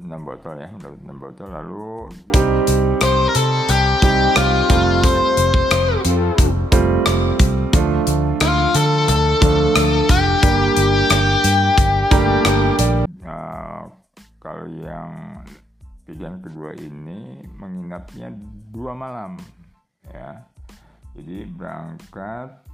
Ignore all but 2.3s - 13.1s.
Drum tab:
HH |x-x-x-x-x-x-x-x-|x-x-x-x-x-x-x-x-|x-x-x-x-x-x-x-x-|x-x-x-x-x-x-x-x-|
SD |----r-------r---|----r-------r---|----r-------r---|----r-------r---|
BD |o---------o---o-|o--o----o-o---o-|o---------o---o-|o-------o-o-----|